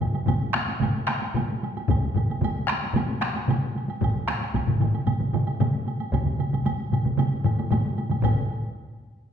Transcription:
0.00 taiko low-mid medium
0.00 taiko mid medium
0.00 taiko high soft
0.00 high woodblock soft
0.15 taiko high medium
0.15 high woodblock soft
0.26 taiko medium
0.26 taiko low-mid loud
0.26 taiko mid medium
0.26 taiko high medium
0.26 high woodblock medium
0.53 taiko rim medium
0.53 taiko high medium
0.53 high woodblock soft
0.68 taiko high medium
0.68 high woodblock soft
0.80 taiko low-mid medium
0.80 taiko mid medium
0.80 taiko high medium
0.80 high woodblock medium
1.07 taiko rim medium
1.07 taiko high medium
1.07 high woodblock soft
1.22 taiko high medium
1.22 high woodblock soft
1.34 taiko low-mid medium
1.34 taiko mid loud
1.34 taiko high medium
1.34 high woodblock soft
1.64 taiko high medium
1.64 high woodblock soft
1.77 taiko high medium
1.77 high woodblock soft
1.88 taiko loud
1.88 taiko low-mid loud
1.88 taiko mid loud
1.88 taiko high medium
1.88 high woodblock medium
2.14 taiko low-mid medium
2.14 taiko mid medium
2.14 taiko high medium
2.14 high woodblock soft
2.30 taiko high soft
2.30 high woodblock soft
2.41 taiko medium
2.41 taiko low-mid loud
2.41 taiko mid medium
2.41 taiko high medium
2.41 high woodblock medium
2.68 taiko rim medium
2.69 taiko rim medium
2.69 taiko high medium
2.69 high woodblock soft
2.83 taiko high soft
2.83 high woodblock soft
2.94 taiko low-mid loud
2.94 taiko mid medium
2.94 taiko high medium
2.94 high woodblock medium
3.21 taiko rim medium
3.21 taiko high soft
3.21 high woodblock soft
3.36 taiko high medium
3.36 high woodblock soft
3.48 taiko low-mid medium
3.48 taiko mid loud
3.48 taiko high medium
3.48 high woodblock soft
3.76 taiko high soft
3.76 high woodblock soft
3.88 taiko high soft
3.88 high woodblock soft
4.01 taiko medium
4.01 taiko low-mid loud
4.01 taiko mid medium
4.01 taiko high medium
4.01 high woodblock medium
4.28 taiko rim medium
4.28 taiko high soft
4.28 high woodblock soft
4.41 taiko high soft
4.41 high woodblock soft
4.54 taiko medium
4.54 taiko low-mid medium
4.54 taiko mid medium
4.54 taiko high medium
4.54 high woodblock soft
4.67 taiko low-mid medium
4.67 taiko mid medium
4.81 taiko low-mid loud
4.81 taiko mid medium
4.81 taiko high medium
4.81 high woodblock soft
4.95 taiko high soft
4.95 high woodblock soft
5.06 taiko low-mid medium
5.06 taiko mid medium
5.06 taiko high medium
5.06 high woodblock medium
5.20 taiko low-mid medium
5.20 taiko mid medium
5.34 taiko low-mid medium
5.34 taiko mid loud
5.34 taiko high soft
5.34 high woodblock soft
5.47 taiko high soft
5.47 high woodblock soft
5.60 taiko low-mid loud
5.60 taiko mid loud
5.60 taiko high medium
5.60 high woodblock soft
5.88 taiko high soft
5.88 high woodblock soft
6.00 taiko high soft
6.00 high woodblock soft
6.13 taiko loud
6.13 taiko low-mid medium
6.13 taiko mid medium
6.13 taiko high medium
6.13 high woodblock soft
6.26 taiko low-mid medium
6.26 taiko mid medium
6.39 taiko low-mid medium
6.39 taiko mid medium
6.39 taiko high soft
6.39 high woodblock soft
6.53 taiko low-mid medium
6.53 taiko mid medium
6.53 taiko high soft
6.53 high woodblock soft
6.66 taiko low-mid medium
6.66 taiko mid medium
6.66 taiko high medium
6.66 high woodblock medium
6.92 taiko low-mid medium
6.92 taiko mid medium
6.92 taiko high medium
6.92 high woodblock soft
7.05 taiko low-mid medium
7.05 taiko mid medium
7.05 taiko high soft
7.17 taiko low-mid medium
7.17 taiko mid loud
7.17 taiko high medium
7.17 high woodblock medium
7.44 taiko low-mid loud
7.44 taiko mid loud
7.44 taiko high medium
7.44 high woodblock soft
7.59 taiko high medium
7.59 high woodblock soft
7.71 taiko low-mid medium
7.71 taiko mid loud
7.71 taiko high medium
7.71 high woodblock soft
7.98 taiko high medium
7.98 high woodblock soft
8.10 taiko low-mid medium
8.10 taiko mid medium
8.10 taiko high medium
8.10 high woodblock soft
8.22 taiko medium
8.22 taiko low-mid loud
8.22 taiko mid loud
8.22 taiko high medium
8.22 high woodblock medium

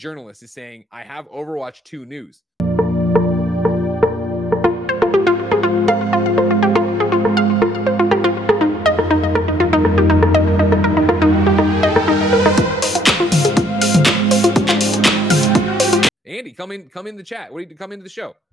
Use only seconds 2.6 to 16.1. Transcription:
2.60 4.60 F3 medium
2.60 4.60 A#3 medium
2.60 4.60 F4 medium
2.60 4.60 D5 medium
2.66 4.62 G5 medium
2.79 cross-stick soft
3.15 cross-stick medium
3.65 cross-stick soft
4.03 cross-stick medium
4.52 cross-stick soft
4.64 8.57 G#3 medium
4.64 4.74 F4 medium
4.64 8.57 F4 medium
4.64 8.57 C5 medium
4.64 10.55 F5 medium
4.64 cross-stick soft
4.89 4.95 C5 medium
5.02 5.08 F4 medium
5.02 cross-stick medium
5.14 5.20 G4 medium
5.27 5.33 F4 loud
5.51 5.61 G#4 medium
5.51 cross-stick soft
5.63 5.70 F4 medium
5.88 5.95 F5 loud
5.88 cross-stick medium
6.13 6.23 F4 medium
6.38 6.44 C5 medium
6.38 cross-stick soft
6.51 6.57 F4 medium
6.63 6.69 G4 medium
6.75 6.81 F4 loud
6.75 cross-stick medium
7.00 7.09 G#4 medium
7.12 7.19 F4 medium
7.25 cross-stick soft
7.37 7.43 F5 loud
7.62 7.72 F4 medium
7.62 cross-stick medium
7.87 7.93 C5 medium
7.99 8.05 F4 medium
8.11 8.18 G4 medium
8.11 cross-stick medium
8.24 8.30 F4 loud
8.49 8.58 G#4 medium
8.49 cross-stick medium
8.61 12.54 F2 medium
8.61 12.54 G3 medium
8.61 12.54 D#4 medium
8.61 8.67 D#4 medium
8.61 12.54 A#4 medium
8.61 riser medium
8.86 8.92 D#5 loud
8.99 cross-stick soft
9.10 9.20 D#4 medium
9.35 9.42 A#4 medium
9.35 cross-stick medium
9.48 9.54 D#4 medium
9.60 9.67 F4 medium
9.73 9.79 D#4 loud
9.85 cross-stick soft
9.98 10.07 G4 medium
10.10 10.16 D#4 medium
10.23 cross-stick medium
10.34 10.41 D#5 loud
10.59 10.69 D#4 medium
10.59 12.56 G5 medium
10.72 cross-stick soft
10.84 10.91 A#4 medium
10.97 11.03 D#4 medium
11.09 11.15 F4 medium
11.09 cross-stick medium
11.22 11.28 D#4 loud
11.47 11.56 G4 medium
11.58 11.65 D#4 medium
11.58 cross-stick soft
11.83 11.90 D#5 loud
11.96 cross-stick medium
12.08 12.18 D#4 medium
12.33 12.39 A#4 medium
12.46 12.52 D#4 medium
12.46 cross-stick soft
12.58 16.09 G#3 medium
12.58 12.67 F4 medium
12.58 16.09 F4 medium
12.58 16.09 C5 medium
12.58 14.54 F5 medium
12.58 kick loud
12.58 closed hi-hat medium
12.58 riser medium
12.82 12.89 C5 medium
12.82 open hi-hat loud
12.95 13.01 F4 medium
12.95 closed hi-hat medium
13.07 13.14 G4 medium
13.07 kick loud
13.07 clap loud
13.07 closed hi-hat medium
13.20 13.26 F4 loud
13.32 open hi-hat loud
13.32 mid tom medium
13.45 13.54 G#4 medium
13.45 closed hi-hat medium
13.57 13.63 F4 medium
13.57 kick loud
13.57 closed hi-hat medium
13.82 13.88 F5 loud
13.82 open hi-hat loud
13.94 closed hi-hat medium
13.94 mid tom medium
14.06 14.16 F4 medium
14.06 kick loud
14.06 clap loud
14.06 closed hi-hat medium
14.31 14.38 C5 medium
14.31 open hi-hat loud
14.44 14.50 F4 medium
14.44 closed hi-hat medium
14.56 14.62 G4 medium
14.56 16.09 G5 medium
14.56 kick loud
14.56 closed hi-hat medium
14.69 14.75 F4 loud
14.69 clap soft
14.81 open hi-hat loud
14.94 15.03 G#4 medium
14.94 closed hi-hat medium
15.05 15.12 F4 medium
15.05 kick loud
15.05 clap loud
15.05 closed hi-hat medium
15.30 15.37 F5 loud
15.30 open hi-hat loud
15.30 mid tom medium
15.43 closed hi-hat medium
15.55 15.65 F4 medium
15.55 kick loud
15.55 closed hi-hat medium
15.80 15.86 C5 medium
15.80 open hi-hat loud
15.93 15.99 F4 medium
15.93 closed hi-hat medium
16.05 16.09 G4 medium
16.05 kick loud
16.05 clap loud
16.05 closed hi-hat medium

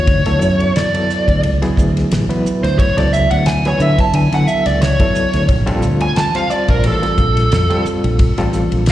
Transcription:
0.00 0.72 C#5 medium
0.07 0.23 D2 loud
0.07 kick loud
0.07 ride medium
0.26 0.40 D2 medium
0.26 0.89 F#3 medium
0.26 0.88 B3 medium
0.26 0.88 E4 medium
0.26 0.88 A4 medium
0.26 snare soft
0.26 ride medium
0.41 0.71 F#2 medium
0.41 hi-hat pedal medium
0.60 ride medium
0.76 1.40 D5 medium
0.76 snare loud
0.76 ride medium
0.94 1.56 F#3 medium
0.94 1.56 B3 medium
0.94 1.56 E4 medium
0.94 1.56 A4 medium
0.94 ride medium
1.10 snare soft
1.10 hi-hat pedal medium
1.28 1.41 D2 medium
1.28 kick medium
1.28 ride medium
1.43 1.59 C#2 medium
1.43 ride medium
1.62 2.24 F#3 medium
1.62 2.24 B3 medium
1.62 2.24 E4 medium
1.62 2.24 G#4 loud
1.62 muted fingered electric bass stroke soft
1.62 snare soft
1.62 ride medium
1.77 2.06 D2 medium
1.77 kick medium
1.77 hi-hat pedal medium
1.97 snare soft
1.97 ride medium
2.11 2.27 A1 medium
2.11 snare loud
2.11 ride medium
2.29 2.91 F#3 medium
2.29 2.91 B3 medium
2.29 2.91 E4 medium
2.29 2.91 B4 medium
2.29 ride medium
2.45 muted fingered electric bass stroke soft
2.45 hi-hat pedal medium
2.63 2.76 D2 medium
2.63 2.78 C5 medium
2.63 snare soft
2.63 ride medium
2.79 2.97 C#5 medium
2.79 kick loud
2.79 ride medium
2.97 3.26 C#2 medium
2.97 3.59 F#3 medium
2.97 3.59 B3 medium
2.97 3.59 E4 medium
2.97 3.59 A4 medium
2.97 3.13 D5 medium
2.97 snare soft
2.97 ride medium
3.13 3.31 E5 medium
3.13 snare soft
3.13 hi-hat pedal medium
3.31 3.72 D2 medium
3.31 3.46 F#5 medium
3.31 ride medium
3.46 3.64 G#5 medium
3.46 snare loud
3.46 ride medium
3.65 4.27 F#3 medium
3.65 4.27 B3 medium
3.65 4.27 E4 medium
3.65 4.27 B4 medium
3.65 3.81 C#5 medium
3.65 snare soft
3.65 ride medium
3.80 3.95 D3 medium
3.80 3.99 E5 medium
3.80 hi-hat pedal medium
3.98 4.14 A5 medium
3.98 kick medium
3.98 ride medium
4.13 4.29 D3 medium
4.13 4.33 G#5 medium
4.13 ride medium
4.32 4.45 D3 medium
4.32 4.94 F#3 medium
4.32 4.94 B3 medium
4.32 4.94 E4 medium
4.32 4.94 A4 medium
4.32 4.47 F#5 medium
4.32 snare soft
4.32 ride medium
4.47 4.65 E5 medium
4.47 hi-hat pedal medium
4.66 4.95 C#2 medium
4.66 4.81 D5 medium
4.66 snare soft
4.66 ride medium
4.82 5.46 C#5 medium
4.82 snare loud
4.82 ride medium
4.99 5.49 F#3 medium
4.99 5.49 B3 medium
4.99 5.49 E4 medium
4.99 5.49 A4 medium
4.99 kick medium
4.99 ride medium
5.15 hi-hat pedal medium
5.33 5.47 D2 medium
5.33 snare soft
5.33 ride medium
5.49 5.65 A#1 medium
5.49 kick loud
5.49 ride medium
5.66 5.81 A#1 medium
5.66 6.29 G3 loud
5.66 6.29 C4 medium
5.66 6.29 F4 loud
5.66 6.29 A4 loud
5.66 ride medium
5.82 6.11 D2 medium
5.82 hi-hat pedal medium
6.00 6.16 G#5 medium
6.00 ride medium
6.16 6.35 A5 medium
6.16 snare loud
6.16 ride medium
6.35 6.97 G3 medium
6.35 6.97 C4 medium
6.35 6.97 F4 medium
6.35 6.97 C5 medium
6.35 6.50 F5 medium
6.35 snare soft
6.35 ride medium
6.50 6.69 D5 medium
6.50 snare soft
6.50 hi-hat pedal medium
6.68 6.82 A#1 medium
6.68 6.84 A#4 medium
6.68 kick medium
6.68 ride medium
6.84 7.00 A1 medium
6.84 7.83 A4 medium
6.84 ride medium
7.02 7.64 G3 medium
7.02 7.65 C4 medium
7.02 7.65 F4 medium
7.02 7.65 A4 medium
7.02 muted fingered electric bass stroke soft
7.02 snare soft
7.02 ride medium
7.18 7.47 A#1 medium
7.18 kick medium
7.18 hi-hat pedal medium
7.37 snare soft
7.37 ride medium
7.52 7.68 F2 medium
7.52 snare loud
7.52 ride medium
7.70 8.32 G3 medium
7.70 8.32 C4 medium
7.70 8.32 F4 medium
7.70 8.32 A4 medium
7.70 ride medium
7.85 muted fingered electric bass stroke soft
7.85 hi-hat pedal medium
8.04 8.17 A#1 medium
8.04 ride medium
8.19 kick loud
8.19 ride medium
8.38 8.67 A1 medium
8.38 8.92 G3 medium
8.38 8.92 C4 medium
8.38 8.92 F4 medium
8.38 8.92 A4 loud
8.38 snare soft
8.38 ride medium
8.53 snare soft
8.53 hi-hat pedal medium
8.72 8.92 A#1 medium
8.72 ride medium
8.86 snare loud
8.86 ride medium

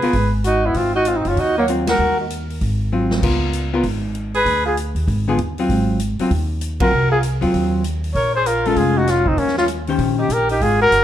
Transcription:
0.00 0.14 B3 medium
0.00 0.14 F4 medium
0.00 0.34 G#4 medium
0.00 0.14 A#4 medium
0.00 0.35 B4 medium
0.00 muted upright bass stroke soft
0.00 open hi-hat soft
0.13 0.73 G#1 medium
0.13 kick soft
0.13 open hi-hat soft
0.44 0.68 D#4 medium
0.44 0.67 F#4 medium
0.44 closed hi-hat medium
0.66 0.78 B3 medium
0.66 0.78 E4 medium
0.74 1.22 G#1 medium
0.74 0.95 C4 medium
0.74 0.95 F4 medium
0.74 kick soft
0.74 open hi-hat soft
0.95 1.09 D#4 medium
0.95 1.09 F#4 loud
1.05 1.18 C4 medium
1.05 1.18 F4 medium
1.05 closed hi-hat soft
1.16 1.30 C4 medium
1.16 1.29 D#4 medium
1.25 1.36 F#1 medium
1.25 1.41 F4 medium
1.25 open hi-hat soft
1.29 1.41 C#4 medium
1.36 1.96 D#2 medium
1.36 1.58 D#4 medium
1.36 1.57 F#4 medium
1.36 kick soft
1.36 open hi-hat soft
1.58 1.69 F#3 medium
1.58 1.65 A#3 medium
1.68 1.86 F#3 soft
1.68 1.86 C4 medium
1.68 1.86 F4 medium
1.68 closed hi-hat medium
1.87 2.17 F#4 medium
1.87 2.18 A#4 medium
1.87 snare medium
1.87 ride medium
1.99 2.58 D#2 medium
2.20 2.26 D#4 soft
2.20 2.25 F#4 soft
2.30 closed hi-hat soft
2.50 open hi-hat soft
2.61 3.20 G#1 medium
2.61 kick soft
2.61 open hi-hat soft
2.92 3.23 F#3 soft
2.92 3.23 C4 medium
2.92 3.22 F4 medium
3.11 snare medium
3.23 3.81 C#2 medium
3.23 3.69 B3 medium
3.23 3.70 F4 medium
3.23 3.70 A#4 medium
3.23 kick medium
3.23 crash medium
3.53 closed hi-hat soft
3.73 3.84 B3 medium
3.73 3.84 F4 medium
3.73 3.84 A#4 medium
3.83 4.42 G#1 medium
3.83 kick soft
3.83 open hi-hat soft
4.15 closed hi-hat soft
4.34 4.63 G#4 medium
4.34 4.64 B4 medium
4.34 open hi-hat soft
4.45 4.92 D2 medium
4.45 kick soft
4.45 open hi-hat soft
4.66 4.76 F4 medium
4.66 4.77 G#4 medium
4.77 closed hi-hat soft
4.95 5.06 D#2 medium
4.95 open hi-hat soft
5.08 5.36 G#1 medium
5.08 kick soft
5.08 open hi-hat soft
5.28 5.38 D3 medium
5.28 5.38 B3 medium
5.28 5.38 F4 medium
5.28 5.38 G#4 medium
5.37 5.67 D#2 medium
5.37 closed hi-hat medium
5.58 5.98 F#3 medium
5.58 5.99 C4 medium
5.58 5.99 F4 medium
5.58 open hi-hat soft
5.69 6.16 G#1 medium
5.69 kick soft
5.69 open hi-hat soft
5.99 closed hi-hat soft
6.19 6.30 F#3 medium
6.19 6.30 C4 medium
6.19 6.31 F4 medium
6.19 muted upright bass stroke soft
6.19 open hi-hat soft
6.30 6.89 D#2 medium
6.30 kick soft
6.30 open hi-hat soft
6.61 closed hi-hat medium
6.80 6.91 F#3 medium
6.80 6.91 C4 medium
6.80 6.92 F4 medium
6.80 7.09 F#4 medium
6.80 7.10 A#4 medium
6.80 kick medium
6.80 ride medium
6.92 7.39 C2 medium
7.11 7.22 F4 medium
7.11 7.19 G#4 medium
7.23 closed hi-hat soft
7.41 7.53 D#2 medium
7.41 7.82 F#3 medium
7.41 7.82 C4 medium
7.41 7.82 F4 medium
7.41 open hi-hat soft
7.53 8.12 D#2 medium
7.53 kick soft
7.53 open hi-hat soft
7.84 closed hi-hat soft
8.04 open hi-hat soft
8.15 8.73 A#1 medium
8.15 8.33 A#4 medium
8.15 8.33 C#5 medium
8.15 kick soft
8.15 open hi-hat soft
8.35 8.48 G#4 medium
8.35 8.48 C5 medium
8.46 8.68 F4 medium
8.46 8.68 A#4 medium
8.46 closed hi-hat soft
8.65 9.06 G#3 medium
8.65 9.06 C#4 medium
8.65 9.06 F4 medium
8.65 8.78 F4 medium
8.65 8.79 A4 medium
8.65 open hi-hat soft
8.76 9.35 F1 medium
8.76 8.99 F4 medium
8.76 8.99 G#4 medium
8.76 kick soft
8.76 open hi-hat soft
8.97 9.09 D#4 medium
8.97 9.12 F#4 medium
9.07 9.27 C#4 medium
9.07 9.29 F4 medium
9.07 snare soft
9.07 closed hi-hat soft
9.26 9.39 C4 medium
9.26 9.40 D#4 medium
9.26 kick soft
9.37 9.96 D#2 medium
9.37 9.57 A#3 medium
9.37 9.57 C#4 medium
9.37 kick soft
9.37 open hi-hat soft
9.48 snare soft
9.57 9.68 C#4 medium
9.57 9.65 F4 medium
9.57 snare soft
9.68 closed hi-hat soft
9.87 10.28 D#3 medium
9.87 10.28 C#4 medium
9.87 10.29 G4 medium
9.87 10.29 C5 medium
9.87 open hi-hat soft
9.99 10.28 A#1 medium
9.99 kick soft
9.99 open hi-hat soft
10.18 10.34 D#4 medium
10.18 10.34 G4 medium
10.29 10.58 A#1 medium
10.29 10.50 G4 medium
10.29 10.50 A#4 medium
10.29 closed hi-hat soft
10.49 10.64 D#4 medium
10.49 10.64 G4 medium
10.49 open hi-hat soft
10.61 10.89 G#1 medium
10.61 10.80 F4 medium
10.61 10.81 G#4 medium
10.61 kick soft
10.61 open hi-hat soft
10.81 11.04 F#4 medium
10.81 11.04 A#4 loud
10.91 11.04 F#1 medium
10.91 closed hi-hat soft

